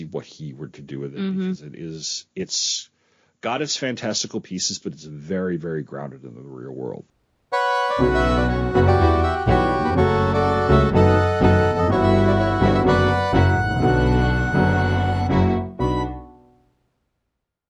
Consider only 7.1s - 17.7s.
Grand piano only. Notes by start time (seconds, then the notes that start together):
7.98 B1 B2 C#3 F#3 B3 F#4
8.74 F#1 F#2 C#3 F#3 B3 F#4
8.99 E2 E3 G3 B3 F#4
9.48 B1 B2 E3 G3 B3 F#4
9.79 D#2
9.85 E2
9.91 F2
9.95 F#2 C#3 F#3 A3 F#4
10.68 C#2 C#3 F#3 A3 F#4
10.93 F#2 D#3 F#3 A3 B3 F#4
11.41 F#2 D#3 F#3 A3 B3 F#4
11.71 E2
11.77 F2
11.83 F#2
11.87 G1 G2 E3 G3 B3
11.91 F#4
12.60 G1 G2 E3 G3 B3 F#4
12.84 F#2 D3 F#3 B3 F#4
13.33 F#2 C#3 F#3 A#3 E4
13.63 G#1
13.70 A1
13.76 A#1 D3
13.81 B1 B2 F#3 B3 F#4
14.53 F#1 F#2 D3 F#3 B3 F#4
15.28 F#2 C#3 F#3 A#3 E4
15.79 B1 B3 D4 F#4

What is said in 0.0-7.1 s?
what he were to do with it Mhm. because it is it's got its fantastical pieces, but it's very very grounded in the real world.